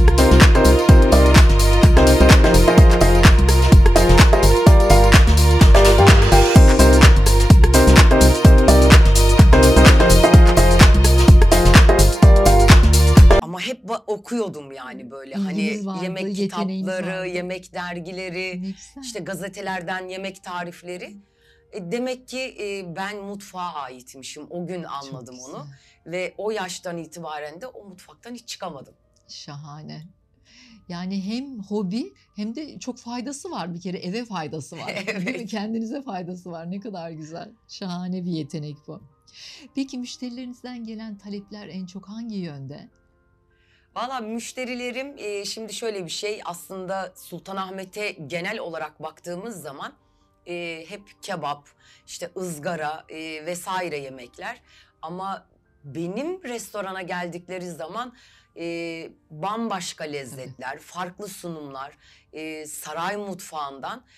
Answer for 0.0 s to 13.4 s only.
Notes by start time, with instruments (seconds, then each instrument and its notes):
Already playing: fm bass C2, string section F4 A#4
0.08 cross-stick, closed hi-hat
0.18 upright piano C3 D#4 G4 A#4 C5, snare, closed hi-hat, open hi-hat, tambourine
0.31 fm bass C2, snare, closed hi-hat, tambourine
0.38 string section D#5, kick, snare, clap, closed hi-hat, tambourine
0.55 upright piano C3 D#4 G4 A#4 C5, cross-stick, closed hi-hat, tambourine
0.64 fm bass C2, closed hi-hat, open hi-hat, tambourine
0.79 closed hi-hat, tambourine
0.89 upright piano C3 D#4 G4 A#4 C5, kick, closed hi-hat, tambourine
1.02 closed hi-hat
1.12 fm bass C2, upright piano C3 D#4 G4 A#4 D5, closed hi-hat, open hi-hat, tambourine
1.26 closed hi-hat, tambourine
1.36 kick, snare, clap, closed hi-hat, tambourine
1.50 fm bass G1, snare, closed hi-hat
1.59 closed hi-hat, open hi-hat, tambourine
1.73 closed hi-hat, tambourine
1.83 fm bass C2, kick, clap, closed hi-hat, tambourine
1.97 upright piano C3 D#4 G4 A#4 C5, cross-stick, snare, closed hi-hat
2.07 closed hi-hat, open hi-hat, tambourine
2.20 fm bass C2, upright piano C3 D#4 G4 A#4 C5, closed hi-hat, tambourine
2.30 kick, snare, clap, closed hi-hat, tambourine
2.44 upright piano F3 D#4 G4 A#4 C5, cross-stick, snare, closed hi-hat, tambourine
2.54 fm bass F1, closed hi-hat, open hi-hat, tambourine
2.67 upright piano F3 F4 G#4 C5 D#5, closed hi-hat, tambourine
2.78 upright piano F3 F4 G#4 C5 D#5, kick, closed hi-hat, tambourine
2.91 clap, closed hi-hat
3.01 fm bass F1, upright piano F3 F4 G#4 C5 D#5, closed hi-hat, open hi-hat, tambourine
3.15 closed hi-hat, tambourine
3.25 kick, snare, clap, closed hi-hat, tambourine
3.39 fm bass C2, closed hi-hat
3.49 cross-stick, closed hi-hat, open hi-hat, tambourine
3.62 snare, closed hi-hat, tambourine
3.72 fm bass F1, kick, closed hi-hat, tambourine
3.86 cross-stick, closed hi-hat
3.96 upright piano F3 F4 G#4 C5 D#5, snare, closed hi-hat, open hi-hat, tambourine
4.09 fm bass F1, snare, closed hi-hat, tambourine
4.19 kick, snare, clap, closed hi-hat, tambourine
4.33 upright piano G3 F4 G#4 C5 D#5, cross-stick, closed hi-hat, tambourine
4.42 fm bass G1, closed hi-hat, open hi-hat, tambourine
4.57 closed hi-hat, tambourine
4.66 upright piano G3 F4 G4 A#4 D5, kick, closed hi-hat, tambourine
4.80 closed hi-hat, tambourine
4.90 fm bass G1, upright piano G3 F4 G4 A#4 F5, closed hi-hat, open hi-hat, tambourine
5.04 closed hi-hat, tambourine
5.14 kick, snare, clap, closed hi-hat, tambourine
5.27 fm bass D2, snare, closed hi-hat, tambourine
5.37 string section D5, closed hi-hat, open hi-hat, tambourine
5.50 closed hi-hat, tambourine
5.61 fm bass G1, kick, snare, clap, closed hi-hat, tambourine, reverse cymbal
5.75 upright piano G3 F4 G4 A#4 D5, cross-stick, snare, closed hi-hat
5.84 snare, closed hi-hat, open hi-hat, tambourine
5.98 fm bass G2, upright piano G3 F4 G4 A#4 G5, closed hi-hat, tambourine
6.08 kick, snare, clap, closed hi-hat, tambourine
6.22 cross-stick, snare, closed hi-hat, tambourine
6.32 fm bass G1, upright piano F4 G4 A#4 G5, closed hi-hat, open hi-hat, tambourine
6.46 closed hi-hat, tambourine
6.56 upright piano C3 D#4 G4 A#4 C5, kick, closed hi-hat, crash, shaker
6.69 clap, closed hi-hat
6.79 fm bass C2, upright piano C3 D#4 G4 A#4 C5, closed hi-hat, open hi-hat, tambourine, shaker
6.93 closed hi-hat, tambourine, shaker
7.02 kick, snare, clap, closed hi-hat, shaker
7.16 fm bass G1, closed hi-hat
7.26 cross-stick, closed hi-hat, open hi-hat, tambourine, shaker
7.40 snare, closed hi-hat, tambourine, shaker
7.50 fm bass C2, kick, closed hi-hat, tambourine, shaker
7.64 cross-stick, closed hi-hat
7.73 upright piano C3 D#4 G4 A#4 C5, snare, closed hi-hat, open hi-hat, tambourine, shaker
7.87 fm bass C2, snare, closed hi-hat, tambourine, shaker
7.97 string section D#5, kick, snare, clap, closed hi-hat, tambourine, shaker
8.11 upright piano C3 D#4 G4 A#4 C5, cross-stick, closed hi-hat
8.20 fm bass C2, closed hi-hat, open hi-hat, tambourine, shaker
8.35 closed hi-hat, tambourine, shaker
8.45 upright piano C3 D#4 G4 A#4 C5, kick, closed hi-hat, tambourine, shaker
8.58 closed hi-hat
8.68 fm bass C2, upright piano C3 D#4 G4 A#4 D5, closed hi-hat, open hi-hat, tambourine, shaker
8.82 closed hi-hat, tambourine, shaker
8.92 kick, snare, clap, closed hi-hat, shaker
9.05 fm bass G1, snare, closed hi-hat
9.15 closed hi-hat, open hi-hat, tambourine, shaker
9.29 closed hi-hat, tambourine, shaker
9.39 fm bass C2, kick, clap, closed hi-hat, tambourine, shaker
9.53 upright piano C3 D#4 G4 A#4 C5, cross-stick, snare, closed hi-hat
9.62 closed hi-hat, open hi-hat, tambourine, shaker
9.76 fm bass C2, upright piano C3 D#4 G4 A#4 C5, closed hi-hat, tambourine, shaker
9.86 kick, snare, clap, closed hi-hat, shaker
10.00 upright piano F3 D#4 G4 A#4 C5, cross-stick, snare, closed hi-hat
10.09 fm bass F1, closed hi-hat, open hi-hat, tambourine, shaker
10.23 upright piano F3 F4 G#4 C5 D#5, closed hi-hat, tambourine, shaker
10.34 upright piano F3 F4 G#4 C5 D#5, kick, closed hi-hat, tambourine, shaker
10.47 clap, closed hi-hat
10.57 fm bass F1, upright piano F3 F4 G#4 C5 D#5, closed hi-hat, open hi-hat, tambourine, shaker
10.71 closed hi-hat, tambourine, shaker
10.81 kick, snare, clap, closed hi-hat, shaker
10.94 fm bass C2, closed hi-hat
11.04 cross-stick, closed hi-hat, open hi-hat, tambourine, shaker
11.18 snare, closed hi-hat, tambourine, shaker
11.28 fm bass F1, kick, closed hi-hat, tambourine, shaker
11.42 cross-stick, closed hi-hat
11.52 upright piano F3 F4 G#4 C5 D#5, snare, closed hi-hat, open hi-hat, tambourine, shaker
11.65 fm bass F1, snare, closed hi-hat, tambourine, shaker
11.75 kick, snare, clap, closed hi-hat, tambourine, shaker
11.89 upright piano G3 F4 G#4 C5 D#5, cross-stick, closed hi-hat
11.99 fm bass G1, string section F4, closed hi-hat, open hi-hat, tambourine, shaker
12.12 string section A#4, closed hi-hat, tambourine, shaker
12.22 upright piano G3 F4 G4 A#4 D5, kick, closed hi-hat, tambourine, shaker
12.36 closed hi-hat
12.45 fm bass G1, upright piano G3 F4 G4 A#4 F5, closed hi-hat, open hi-hat, tambourine, shaker
12.59 closed hi-hat, tambourine, shaker
12.70 kick, snare, clap, closed hi-hat, shaker
12.83 fm bass D2, snare, closed hi-hat
12.93 string section D5, closed hi-hat, open hi-hat, tambourine, shaker
13.07 closed hi-hat, tambourine, shaker
13.17 fm bass D1, kick, clap, closed hi-hat, tambourine, shaker
13.31 upright piano G3 F4 G4 A#4 D5, cross-stick, snare, closed hi-hat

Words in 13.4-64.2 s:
ama hep okuyordum yani böyle İlginiz hani vardı, yemek kitapları, vardı. yemek dergileri, işte gazetelerden yemek tarifleri. E, demek ki e, ben mutfağa aitmişim. O gün anladım onu ve o yaştan itibaren de o mutfaktan hiç çıkamadım. Şahane. Yani hem hobi hem de çok faydası var bir kere eve faydası var. Değil mi? Evet. Kendinize faydası var. Ne kadar güzel. Şahane bir yetenek bu. Peki müşterilerinizden gelen talepler en çok hangi yönde? Valla müşterilerim e, şimdi şöyle bir şey aslında Sultanahmet'e genel olarak baktığımız zaman e, hep kebap, işte ızgara e, vesaire yemekler. Ama benim restorana geldikleri zaman e, bambaşka lezzetler, farklı sunumlar, e, saray mutfağından.